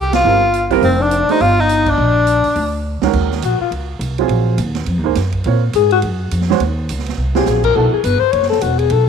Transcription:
Already playing: C2 G4
0.13 F4, snare, ride
0.24 G1 G3 C4 F4 A#4
0.54 closed hi-hat
0.71 G3 C4 F4 A#4, kick, open hi-hat
0.82 F1 C4, open hi-hat
1.00 D4
1.11 closed hi-hat
1.29 A3 D4 D#4 G4 C5, muted upright bass stroke, open hi-hat
1.40 G1 F4, open hi-hat
1.59 D#4
1.69 closed hi-hat
1.86 D4, kick, crash
1.98 A#1
2.27 closed hi-hat
2.44 muted upright bass stroke, open hi-hat
2.56 D2, open hi-hat
3.02 D2 D#3 G#3 C#4 F#4 A#4, snare
3.13 D#2, kick, crash
3.31 snare
3.42 A#1 F#4, hi-hat pedal, ride
3.60 F4, muted upright bass stroke
3.71 C#2, ride
3.99 C2, hi-hat pedal, ride
4.18 F#3 C4 F4 G#4, ride
4.28 A#1, ride
4.58 D#2, hi-hat pedal, ride
4.75 snare, ride
4.86 F2, ride
4.97 D#2
5.04 C#2 A#3 D#4 G#4 C5
5.15 F#2, snare, hi-hat pedal, ride
5.32 kick, ride
5.44 A#2 C4 F4 A#4 C#5, ride
5.73 G#2 G#4, hi-hat pedal, ride
5.91 F#4, ride
6.02 F#2, ride
6.31 F2, hi-hat pedal, ride
6.41 snare
6.50 G#3 C#4 F#4 C5, snare
6.60 D#2, ride
6.89 C#2, hi-hat pedal, ride
6.99 snare
7.06 snare, ride
7.17 C2
7.35 F#3 C4 F4 G4 G#4, snare
7.46 A#1 G#4, snare, hi-hat pedal
7.64 A#4, kick, crash
7.75 B1 F#3 B3 E4 A4
7.92 G#4, muted upright bass stroke
8.04 G1 B4, hi-hat pedal, ride
8.19 C5
8.32 F#1 C#5, ride
8.42 snare
8.49 A4, snare
8.61 E1 F#4, hi-hat pedal, ride
8.78 G#4, ride
8.90 B1 A4, ride

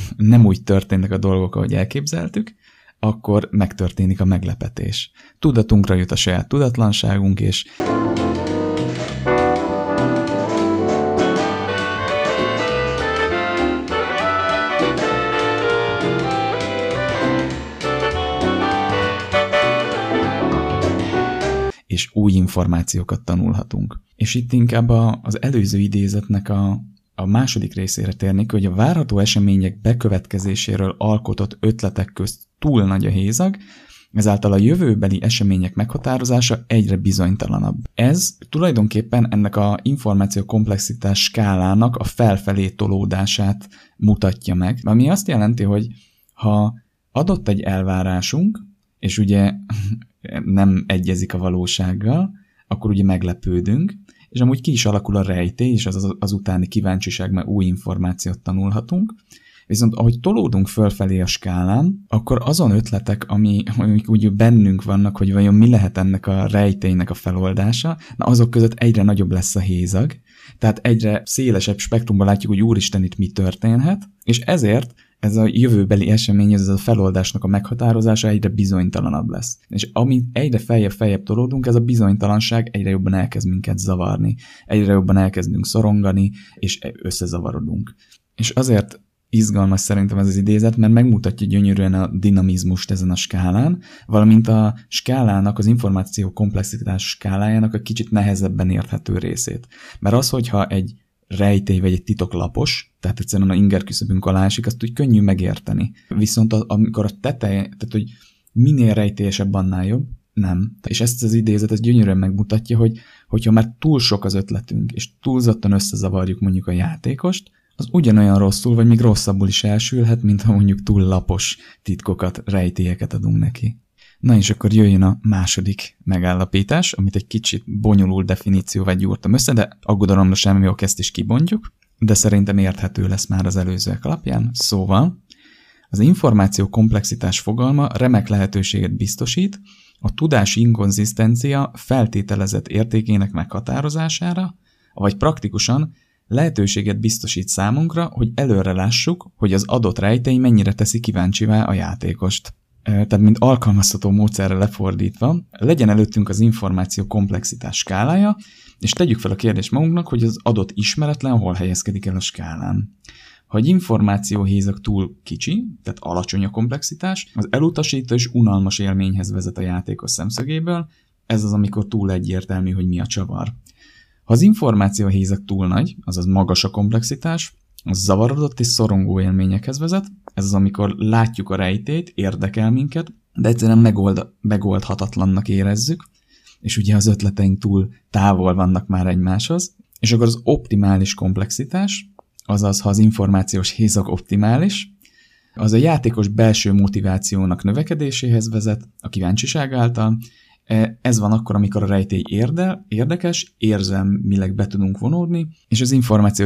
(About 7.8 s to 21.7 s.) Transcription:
7.85 A1 E3 A3 C4 D4 E4 F4, kick, ride
8.04 F3 A3 C4 D4, kick
8.16 F1 E3 A3 C4 F4, kick, hi-hat pedal, ride
8.35 F3 A#3 B3 D#4, ride
8.46 G1, kick, ride
8.76 B1, kick, hi-hat pedal, ride
8.87 snare
8.95 snare, ride
9.07 C2, kick, ride
9.26 E3 B3 D4 F#4
9.37 E2, kick, hi-hat pedal, ride
9.56 G3 B3 D4 E4, ride
9.67 F#2 E3 G3 B3 D4, kick
9.85 E3 G3 B3 D4
9.97 B2 G3 B3 C4 D4 E4, kick, hi-hat pedal, ride
10.16 ride
10.27 A2 E3 G3 B3 D4, kick, ride
10.37 snare
10.46 G3 A3 C4 E4, snare
10.57 G2, kick, hi-hat pedal, ride
10.76 D3 A3 C4 F#4
10.87 F#2, snare
11.17 A2 D3 F#3 A3 C4 D4 E4 F#4, snare, hi-hat pedal
11.36 D3 A3 B3 G4, snare, ride
11.46 G2
11.67 A3 D4 F#4 B4
11.78 F#2, kick, hi-hat pedal, ride
11.96 A3 D4 F#4 C5, kick
12.07 D2 B3 F#4 A4 D5, kick, ride
12.25 A3 D4 F#4 C5, snare, ride
12.37 A1 G3 A3 B3 D4 F#4, hi-hat pedal
12.56 A3 D#4 G4 B4, snare
12.68 C2, kick, ride
12.86 snare
12.97 D#2 G3 C4 D#4 A4, hi-hat pedal, ride
13.16 G3 C4 D#4 A4, ride
13.28 G2 A3 C4 D#4 F4, kick
13.57 D2 D#3 A3 C4 D4 G4, kick, hi-hat pedal, ride
13.88 E2 F#3 B3 D4 A4, kick, ride
14.00 G3 D4 F#4 B4
14.09 B3 F#4 G4 D5
14.18 F#2 D4 G4 B4 E5, kick, hi-hat pedal, ride
14.38 D4 G4 B4 E5
14.49 D2 D4 G4 B4 E5, kick, ride
14.69 B3 F#4 G4 D5
14.79 C2 E3 G3 B3 D4 F#4 B4, kick, hi-hat pedal, ride
14.97 F3 A4, snare, ride
15.01 B3 D4
15.09 B1
15.30 F3 B3 D4 A4
15.39 A1, kick, hi-hat pedal, ride
15.58 G#3 D4 F4 A#4, ride
15.69 A#1, kick, ride
15.88 kick
16.00 C2 F3 G#3 A#3 D4 E4 F4, kick, hi-hat pedal, ride
16.19 E3 B3 C4 G4, ride
16.30 A1, kick, ride
16.51 G3 C4 E4 B4
16.60 G1, kick, hi-hat pedal, ride
16.79 ride
16.90 B1 C4 G4 D5, kick, ride
16.95 B4
17.08 kick, crash
17.13 G3 E4 B4 C5
17.19 C2 G3 B3 C4 D4 E4, hi-hat pedal
17.39 ride
17.50 D2, kick, ride
17.80 C2 F#3 C4 D4 A4, kick, hi-hat pedal, ride
18.00 F#3 C4 D4 A4, ride
18.10 E2 D3 A3 C4 F#4, kick, ride
18.20 D2
18.30 C2
18.41 F#2 D3 F#3 A3 C4 D4 E4 F#4, kick, hi-hat pedal, ride
18.61 D3 A3 B3 G4
18.71 G2, kick, ride
18.89 A3 D4 F#4 B4, kick, crash
19.00 F#2, hi-hat pedal
19.20 ride
19.31 G2 B3 F#4 A4 D5, kick, ride
19.51 B3 F#4 A4 D5, snare
19.61 B2 G3 A3 B3 D4 F#4, kick, hi-hat pedal, ride
19.80 A3 D4 F#4 B4, ride
19.91 A2 A3 C4 G4, kick, ride
19.95 E3
20.11 G3 A3 B3 C4 E4 A4
20.21 G2 E3 A3 C4 G4, hi-hat pedal, mid tom
20.40 D3 F#3 A3 C4 D4 E4 F#4
20.51 D2, mid tom
20.70 floor tom
20.81 F#2 F#3 A3 C4 D4 E4, snare, hi-hat pedal
20.99 kick, crash
21.11 B1 G3 A3 B3 D4 F#4, kick
21.41 C2 G4, kick, snare, hi-hat pedal, ride

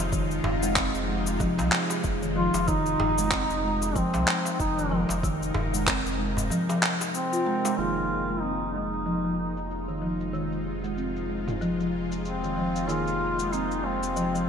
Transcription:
Already playing: C3 F3 G#3 D#4 F4
0.00 F1
0.13 D#3, kick, cabasa
0.31 cabasa
0.44 F1, darbuka tek, darbuka dum
0.63 G#3, cabasa
0.76 C4, kick, clap, cabasa
0.95 F1, cabasa
1.08 G#3
1.27 darbuka ka, cabasa
1.40 F3, kick, darbuka ka, cabasa
1.58 C2 F3, darbuka ka, darbuka tek, cabasa
1.72 clap
1.90 darbuka ka, darbuka tek, cabasa
2.04 F1, kick, cabasa
2.22 D#3, cabasa
2.36 F3 F4
2.54 F1, darbuka tek, cabasa
2.68 D#3 D#4 A#4, kick, cabasa
2.86 cabasa
3.00 F1, darbuka tek, darbuka dum
3.18 G#3, cabasa
3.31 C4, kick, clap, cabasa
3.50 F1, cabasa
3.64 G#3
3.82 darbuka ka, cabasa
3.96 F3 C4, kick, cabasa
4.14 C2 F3, darbuka tek, cabasa
4.28 clap
4.45 darbuka tek, cabasa
4.60 F1 D#4, kick, cabasa
4.78 D#3, cabasa
4.92 F3
5.09 F1, darbuka tek, cabasa
5.23 D#3, kick, cabasa
5.43 cabasa
5.54 F1, darbuka tek, darbuka dum
5.74 G#3, cabasa
5.87 C4, kick, clap, darbuka tek, cabasa
6.05 F1, cabasa
6.19 G#3
6.37 darbuka ka, darbuka dum, cabasa
6.50 F3, darbuka ka, cabasa
6.69 F3, darbuka ka, darbuka tek, cabasa
6.83 clap
7.01 darbuka ka, darbuka tek, cabasa
7.15 C4, cabasa
7.33 F4, cabasa
7.46 G#3, darbuka ka
7.65 G#3, darbuka tek, cabasa
7.77 F1 C3 D#3 F3 G#3 A#3 D#4 F4 G#4, cabasa
7.97 cabasa
8.29 G#3, cabasa
8.41 C4 D#4, cabasa
8.61 cabasa
8.73 G#3 D#4
8.93 cabasa
9.06 F3, cabasa
9.24 F3, cabasa
9.57 cabasa
9.71 cabasa
9.88 D#3, cabasa
10.02 F3
10.20 cabasa
10.34 D#3, cabasa
10.52 cabasa
10.84 G#3, cabasa
10.97 C4, cabasa
11.16 cabasa
11.29 G#3
11.48 mid tom, cabasa
11.61 F3, cabasa
11.80 F3, cabasa
12.12 cabasa
12.25 C4, cabasa
12.43 D#3, cabasa
12.57 F3
12.76 cabasa
12.87 D#3 F3 A#3 D#4 F4 G#4, cabasa
13.07 cabasa
13.39 G#3, cabasa
13.53 C4 D#4, cabasa
13.71 cabasa
13.85 G#3 C4
14.03 cabasa
14.16 F3, cabasa
14.35 F3, cabasa

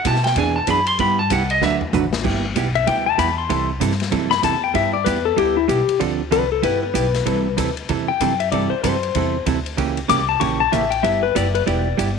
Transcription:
0.05 B2 G3 B3 E4 G4 A5, kick, hi-hat pedal, ride
0.16 snare
0.24 G5, snare, ride
0.36 E2 E3 B3 D4 G#4 G#5, kick, ride
0.56 A5
0.67 F#2 E3 B3 D4 G#4 B5, kick, hi-hat pedal, ride
0.87 C6, ride
0.99 G2 G3 B3 E4 G4 B5, kick, ride
1.19 A5
1.30 C2 G3 B3 E4 G4 F#5, kick, hi-hat pedal, ride
1.50 D#5, ride
1.61 D2 D3 F#3 A3 D4 F#4 B4 E5, snare
1.81 floor tom
1.93 A1 D3 F#3 A3 D4 F#4 B4, floor tom, hi-hat pedal
2.13 snare
2.24 G1 G3 B3 E4 G4, kick, crash
2.55 B1 G3 B3 E4 G4, kick, hi-hat pedal, ride
2.75 E5, ride
2.87 D2 G3 B3 E4 G4 G5, kick, ride
3.06 A5
3.18 E2 G3 B3 E4 G4 B5, kick, hi-hat pedal, ride
3.38 C6
3.49 C2 C3 E3 G3 C4 E4 A4, kick, ride
3.80 G2 C3 E3 G3 C4 E4 A4, kick, hi-hat pedal, ride
3.91 snare
4.00 snare, ride
4.11 F#2 C3 E3 G3 C4 E4 A4, kick, ride
4.31 B5, snare
4.43 E2 C3 E3 G3 C4 E4 A4 A5, kick, hi-hat pedal, ride
4.64 G5
4.74 G2 G3 B3 E4 G4 E5, kick, ride
4.93 D5
5.04 E2 G3 B3 E4 G4 B4, kick, hi-hat pedal, ride
5.25 A4
5.36 D2 G3 B3 E4 G4, kick, ride
5.57 E4
5.68 B1 G3 B3 E4 G4, kick, hi-hat pedal, ride
5.89 ride
5.99 D2 D3 F3 C4 D4 A4, kick, ride
6.31 C2 D3 F3 C4 D4 A4 B4, kick, hi-hat pedal, ride
6.52 A4
6.62 G1 G3 B3 E4 G4 B4, kick, ride
6.83 B4
6.94 B1 G3 B3 E4 G4, kick, hi-hat pedal, ride
7.14 snare, ride
7.26 C2 C3 E3 G3 C4 E4 A4, kick, ride
7.57 D2 C3 E3 G3 C4 E4 A4, kick, hi-hat pedal, ride
7.77 ride
7.89 E2 C3 E3 G3 C4 E4 A4, kick, ride
8.08 G5
8.20 F#2 C3 E3 G3 C4 E4 A4, kick, hi-hat pedal, ride
8.40 E5, ride
8.52 G2 C3 E3 G3 C4 E4 A4 D5, kick, ride
8.70 C5, muted upright bass stroke
8.83 F#2 C3 E3 G3 C4 E4 A4 C5, kick, hi-hat pedal, ride
9.03 ride
9.15 E2 C3 E3 G3 C4 E4 A4, kick, ride
9.46 D2 C3 E3 G3 C4 E4 A4, kick, hi-hat pedal, ride
9.66 ride
9.77 C#2 C#3 E3 A#3 C#4 G4, kick, ride
9.97 ride
10.08 C2 C#3 E3 A#3 C#4 G4 D6, kick, hi-hat pedal, ride
10.29 A5
10.40 A#1 C#3 E3 A#3 C#4 G4 C#6, kick, ride
10.60 A5
10.72 A1 C#3 E3 A#3 C#4 G4 E5, kick, hi-hat pedal, ride
10.91 G5, ride
11.03 G1 G3 B3 E4 G4 E5, kick, ride
11.23 B4
11.35 F#1 G3 B3 E4 G4 D5, kick, hi-hat pedal, ride
11.55 B4, ride
11.66 E1 G3 B3 E4 G4 D5, kick, ride
11.97 G1 G3 B3 E4 G4, kick, hi-hat pedal, ride

